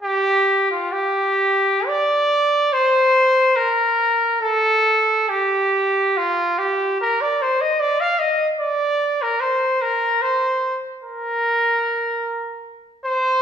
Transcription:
X:1
M:4/4
L:1/16
Q:1/4=72
K:Gm
V:1 name="Trumpet"
G3 F G4 d4 c4 | B4 A4 G4 F2 G2 | B d c e d f e2 d3 B c2 B2 | c3 z B8 z2 c2 |]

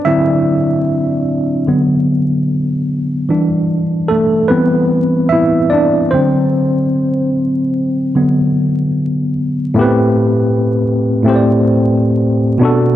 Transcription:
X:1
M:4/4
L:1/16
Q:"Swing 16ths" 1/4=74
K:Ador
V:1 name="Tine electric piano"
[Ee]6 z8 z2 | z4 [A,A]2 [B,B]4 [Ee]2 [Dd]2 c2- | c4 z12 | [A,,A,B,CGB]4- [A,,A,B,CGB] z2 [A,,A,CGcd]4- [A,,A,CGcd] z2 [B,,B,DFA]2 |]
V:2 name="Tine electric piano" clef=bass
[D,F,C]2 z6 [D,F,B,]2 z6 | [E,G,D]6 [E,G,C]8 [D,F,C]2 | z8 [D,F,B,]6 z2 | z16 |]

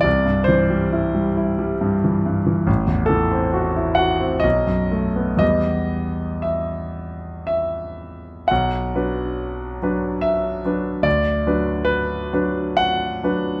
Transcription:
X:1
M:3/4
L:1/16
Q:1/4=68
K:Em
V:1 name="Grand piano"
d2 c8- c2 | z2 A4 f2 ^d4 | ^d4 e4 e4 | [K:Bm] f8 e4 |
d4 B4 f4 |]
V:2 name="Grand piano" clef=bass
C,, G,, E, G, E G, E G, G,, E, G,, E, | A,,, E,, E, C F E F C B,,, F,, A, B, | [E,,G,B,G]12 | [K:Bm] B,,,2 [F,DB]4 [F,DB]4 [F,DB]2 |
D,,2 [F,DB]4 [F,DB]4 [F,DB]2 |]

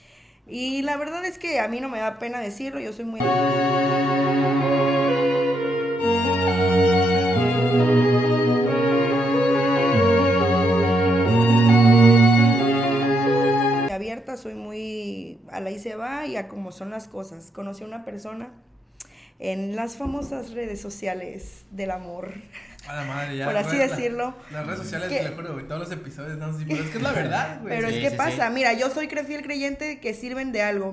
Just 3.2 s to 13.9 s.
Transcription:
X:1
M:6/8
L:1/16
Q:3/8=45
K:F#
V:1 name="Violin"
c6 z6 | a2 f4 e2 d4 | c12 | a2 f4 e2 g4 |]
V:2 name="Viola"
F6 c2 B2 A2 | A6 G6 | A2 G2 B2 A2 G2 A2 | F6 G6 |]
V:3 name="Violin"
F6 E4- E z | A, C F A F C G, B, D G D B, | C E G B G E A, C F A F C | A, C F A F C C E G B G E |]
V:4 name="Cello" clef=bass
C,12 | F,,6 B,,6 | C,6 F,,6 | A,,6 C,6 |]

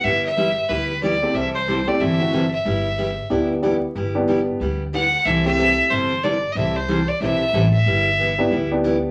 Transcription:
X:1
M:4/4
L:1/16
Q:"Swing" 1/4=184
K:G
V:1 name="Fiddle"
e2 e6 B4 d4 | e2 c4 d2 e6 e2- | e8- e2 z6 | z12 f4 |
e2 e6 c4 d3- d/2 _e/2 | e2 c4 d2 e6 e2- | e8- e2 z6 |]
V:2 name="Upright piano"
z12 z2 [A,CEG]2 | z6 [A,CEG]2 z2 [A,CEF]2 z4 | z8 [B,DEG]4 [B,DEG]2 z2 | z2 [B,DEG]6 z8 |
z2 [A,CEG]6 z8 | z16 | z6 [B,DEG]2 z2 [B,DEG]6 |]
V:3 name="Steel-string acoustic guitar"
[G,B,EG]2 z2 [G,B,EG]2 z2 [G,B,EG]2 z2 [G,B,EG]2 z2 | [C,E,G,CEA]2 z2 [C,E,G,CEA]2 z2 [C,E,G,CEA]2 z2 [C,E,G,CEA]2 z2 | [G,B,EG]2 z2 [G,B,EG]2 z2 [G,B,EG]2 z2 [G,B,EG]2 z2 | [G,B,EG]2 z2 [G,B,EG]2 z2 [G,B,EG]2 z2 [G,B,EG]2 z2 |
[C,E,G,CEA]2 z2 [C,E,G,CEA]2 z2 [C,E,G,CEA]2 z2 [C,E,G,CEA]2 z2 | [C,E,G,CEA]2 z2 [C,E,G,CEA]2 z2 [C,E,G,CEA]2 z2 [C,E,G,CEA]2 z2 | [G,B,EG]2 z2 [G,B,EG]2 z2 [G,B,EG]2 z2 [G,B,EG]2 z2 |]
V:4 name="Upright bass" clef=bass
G,,,8 D,,8 | C,,8 G,,,8 | G,,,8 D,,8 | G,,,8 D,,8 |
C,,8 G,,,8 | C,,8 B,,,4 A,,,4 | G,,,8 D,,8 |]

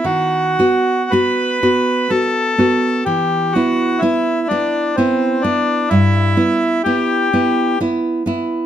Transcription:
X:1
M:3/4
L:1/8
Q:1/4=63
K:Em
V:1 name="Bandoneon"
F2 B2 A2 | G F E D C D | E2 G2 z2 |]
V:2 name="Nylon-string guitar"
^D, [B,F] [B,F] [B,F] [B,F] [B,F] | E, [B,E] [B,E] [B,E] [B,E] [B,E] | G,, [B,E] [B,E] [B,E] [B,E] [B,E] |]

